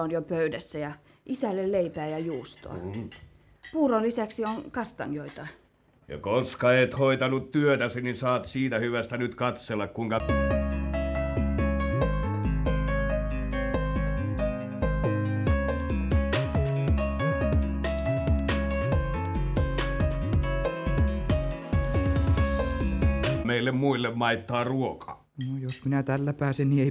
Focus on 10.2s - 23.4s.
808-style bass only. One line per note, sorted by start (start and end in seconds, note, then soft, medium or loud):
10.29 10.50 C#2 loud
10.50 11.33 C#2 loud
11.37 11.58 C#2 loud
11.58 11.93 C#2 loud
11.91 12.01 C#3 loud
12.02 12.25 G#1 loud
12.23 12.44 G#2 medium
12.45 12.65 G#1 loud
12.66 13.70 G#1 loud
13.74 13.95 G#1 loud
13.96 14.19 G#1 loud
14.17 14.35 G#2 loud
14.34 14.50 G#1 loud
14.82 15.03 G#1 loud
15.04 15.45 G#2 loud
15.47 15.70 C#2 loud
15.68 15.89 D#2 loud
15.90 16.11 C2 loud
16.12 16.35 C#2 loud
16.33 16.46 C#3 loud
16.45 16.54 C#2 loud
16.55 16.86 C#3 loud
16.88 17.21 C#2 loud
17.20 17.32 E3 loud
17.31 17.41 C#2 loud
17.41 17.52 C#2 loud
17.53 18.07 C#2 loud
18.06 18.19 C#3 loud
18.17 18.27 C#2 medium
18.27 18.48 C#2 loud
18.49 18.84 C#2 loud
18.82 18.92 C#3 loud
18.92 19.15 F#1 loud
19.14 19.34 F#2 loud
19.35 19.56 F#1 loud
19.57 19.98 F#1 loud
20.00 20.23 F#1 loud
20.22 20.33 A2 loud
20.33 20.64 F#1 loud
20.86 20.97 F#1 loud
20.98 21.21 C#2 loud
21.19 21.29 E1 loud
21.30 21.50 F#1 loud
21.73 21.93 F#1 loud
21.94 22.36 F#2 loud
22.37 22.61 C#2 loud
22.59 22.80 D#2 loud
22.81 23.01 C2 loud
23.02 23.25 C#2 loud
23.24 23.37 C#3 loud
23.35 23.45 C#2 loud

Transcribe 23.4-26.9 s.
meille muille maittaa ruokaa. No jos minä tällä pääsen, niin ei